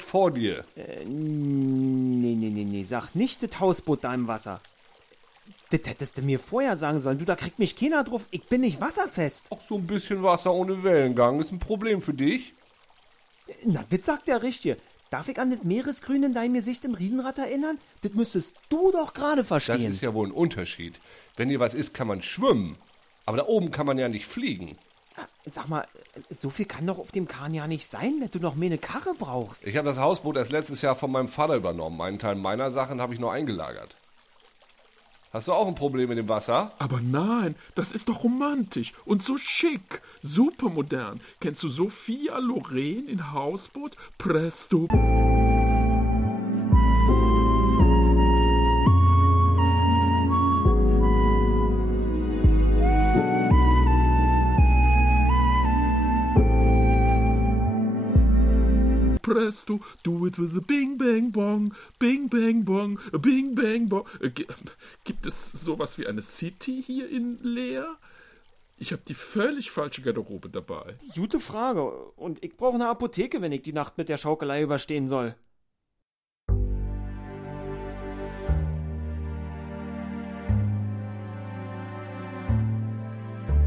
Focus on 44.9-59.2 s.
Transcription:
Already playing: ambient pad A3
44.93 808-style bass A1, felt piano A2 G3 C4 A4, ambient pad G3 C4, flute G5
46.22 808-style bass A2
46.72 808-style bass A1, flute B5
47.08 felt piano A2 G3 C4 F#4, flute C6
47.78 808-style bass A#1, felt piano A#2 F3 C#4 G#4, ambient pad G#3 A#3 C#4, flute A#5
48.15 flute A#5
48.86 808-style bass F2, flute C#6
49.58 flute A#5
50.30 flute C#6
50.64 808-style bass G#1, felt piano G#2 F#3 B3 G#4, ambient pad D#4 F#4 G#4 B4
51.01 flute B5
52.08 808-style bass A#1
52.29 808-style bass G#1
52.44 808-style bass G#1
52.80 flute F#5
53.14 felt piano B2 F#3 D4 A4, ambient pad A3 B3 D4
53.51 808-style bass B1, flute B5
53.87 flute A5
54.58 808-style bass B1, flute G#5
55.29 flute B5
55.65 flute A5
56.36 808-style bass A1, felt piano A2 G3 C4 A4, ambient pad G3 A3 C4, flute G5
57.64 808-style bass A2
58.15 808-style bass A1

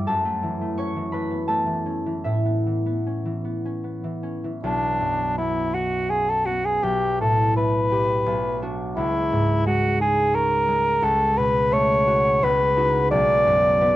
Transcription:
Already playing: harp G3 D5 E5
0.07 harp F#2 A4 A5
0.25 harp A3
0.43 harp E3
0.61 harp A3
0.78 harp C#4 C#5 C#6
0.96 harp E3
1.12 harp A3 B4 B5
1.31 harp B3
1.48 harp A3 A4 A5
1.66 harp E3
1.86 harp C#4
2.06 harp E3
2.24 harp A2 E4 E5
2.45 harp B3
2.66 harp E3
2.86 harp B3
3.06 harp C#4
3.25 harp E3
3.44 harp B3
3.65 harp C#4
3.84 harp B3
4.04 harp E3
4.23 harp C#4
4.44 harp E3
4.63 harp B1, cor anglais D4
5.00 harp F#2
5.38 harp B3, cor anglais E4
5.74 cor anglais F#4, harp F#4
6.10 harp C#4, cor anglais G#4
6.29 cor anglais A4
6.46 harp B3, cor anglais F#4
6.65 cor anglais G#4
6.83 harp B1, cor anglais G4
7.21 harp A2, cor anglais A4
7.56 harp A3, cor anglais B4
7.92 harp G4
8.26 harp B1
8.62 harp D4 F#4
8.96 harp C#2, cor anglais E4
9.32 harp G#2
9.66 harp G#3, cor anglais F#4
10.00 harp D#4, cor anglais G#4
10.34 harp C#4, cor anglais A#4
10.68 harp G#3
11.03 harp C#2, cor anglais A4
11.38 harp B2, cor anglais B4
11.71 harp A3, cor anglais C#5
12.07 harp F#4
12.43 harp C#2, cor anglais B4
12.77 harp D#4 F#4
13.11 harp B1, cor anglais D5
13.46 harp F#2
13.81 harp B3

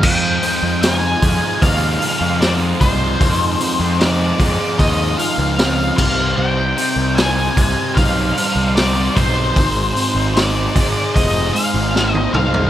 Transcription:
0.03 picked electric bass F2, distorted electric guitar F3, transistor combo organ G#3 D#4 F4 C5, lead electric guitar G5, kick, crash
0.43 distorted electric guitar C4, open hi-hat
0.63 picked electric bass F2
0.82 distorted electric guitar D#4, lead electric guitar G5, snare, open hi-hat
0.94 lead electric guitar G#5
1.22 picked electric bass F2, distorted electric guitar G#4, kick, open hi-hat
1.62 picked electric bass D#2, distorted electric guitar D#4, lead electric guitar F5, kick, open hi-hat
2.02 distorted electric guitar F3, open hi-hat
2.21 picked electric bass F2
2.41 distorted electric guitar C4, lead electric guitar D5, snare, open hi-hat
2.81 picked electric bass C2, distorted electric guitar D#4, lead electric guitar C5, kick, open hi-hat
3.21 picked electric bass F2, distorted electric guitar F3, kick, open hi-hat
3.60 distorted electric guitar C4, open hi-hat
3.80 picked electric bass F2
3.99 distorted electric guitar D#4, lead electric guitar D5, snare, open hi-hat
4.40 picked electric bass F2, distorted electric guitar G#4, kick, open hi-hat
4.79 picked electric bass D#2, distorted electric guitar D#4, lead electric guitar D#5, kick, open hi-hat
5.18 distorted electric guitar F3, lead electric guitar F5, open hi-hat
5.38 picked electric bass C#2
5.58 distorted electric guitar C4, snare, open hi-hat
5.97 picked electric bass C2, distorted electric guitar C3, transistor combo organ G3 C4 D#4, lead electric guitar F5, kick, crash
6.37 picked electric bass C2, distorted electric guitar C3, lead electric guitar G5
6.78 distorted electric guitar C4, open hi-hat
6.96 picked electric bass C2
7.16 distorted electric guitar D#4, lead electric guitar G#5, snare, open hi-hat
7.57 picked electric bass C2, distorted electric guitar G4, kick, open hi-hat
7.95 picked electric bass B1, distorted electric guitar D#4, lead electric guitar F5, kick, open hi-hat
8.36 distorted electric guitar G3, open hi-hat
8.56 picked electric bass C2
8.76 distorted electric guitar C4, lead electric guitar D5, snare, open hi-hat
9.15 picked electric bass B1, distorted electric guitar D#4, lead electric guitar C5, kick, open hi-hat
9.55 picked electric bass G#1, distorted electric guitar G#2, transistor combo organ G#3 D#4, kick, open hi-hat
9.96 distorted electric guitar C4, open hi-hat
10.15 picked electric bass G#1
10.34 distorted electric guitar D#4, lead electric guitar D5, snare, open hi-hat
10.75 picked electric bass G#1, distorted electric guitar G#4, kick, open hi-hat
11.14 picked electric bass F1, distorted electric guitar D#4, lead electric guitar D#5, kick, open hi-hat
11.53 distorted electric guitar G#3, lead electric guitar F5, open hi-hat
11.74 picked electric bass G#1
11.94 distorted electric guitar C4, snare
12.13 lead electric guitar D#5, high tom
12.34 picked electric bass C2, distorted electric guitar D#4, lead electric guitar F5, mid tom
12.54 floor tom

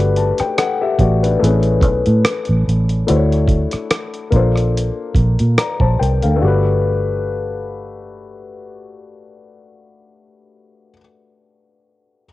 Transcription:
Already playing: fingered electric bass G1, grand piano A3 D4 F#4 G4 B4
0.00 closed hi-hat
0.16 grand piano A5, closed hi-hat
0.38 grand piano B4 G5, muted fingered electric bass stroke, cross-stick, closed hi-hat
0.58 grand piano A4 F#5, cross-stick, closed hi-hat
0.81 grand piano G4 E5
0.99 fingered electric bass A1, grand piano F#4 D5, kick, closed hi-hat
1.23 grand piano D4 B4, closed hi-hat
1.39 fingered electric bass A1, grand piano A3 C4 E4
1.43 grand piano C#4 G#4 B4, closed hi-hat
1.63 closed hi-hat
1.81 fingered electric bass B1, kick, closed hi-hat
2.06 fingered electric bass A2, closed hi-hat
2.25 cross-stick, closed hi-hat
2.45 fingered electric bass A1, closed hi-hat
2.68 fingered electric bass A1, closed hi-hat
2.89 closed hi-hat
3.07 fingered electric bass D2, grand piano A3 D4 E4 F#4 C5, closed hi-hat
3.16 grand piano C#5
3.33 closed hi-hat
3.48 kick, closed hi-hat
3.72 muted fingered electric bass stroke, cross-stick, closed hi-hat
3.91 cross-stick, closed hi-hat
4.14 closed hi-hat
4.30 fingered electric bass A#1, grand piano A#3 D4 F4, kick, closed hi-hat
4.35 grand piano A4 C5
4.56 cross-stick, closed hi-hat
4.77 closed hi-hat
5.15 fingered electric bass A#1, kick, closed hi-hat
5.39 fingered electric bass A#2, closed hi-hat
5.58 grand piano D5 A#5, cross-stick, closed hi-hat
5.80 fingered electric bass A#1, grand piano C5 A5, kick
6.00 fingered electric bass C2, grand piano A#4 G5, closed hi-hat
6.23 fingered electric bass D2, grand piano A4 F5, closed hi-hat
6.36 grand piano A3 D4
6.42 fingered electric bass G1, grand piano F#4 G4
6.47 grand piano B4

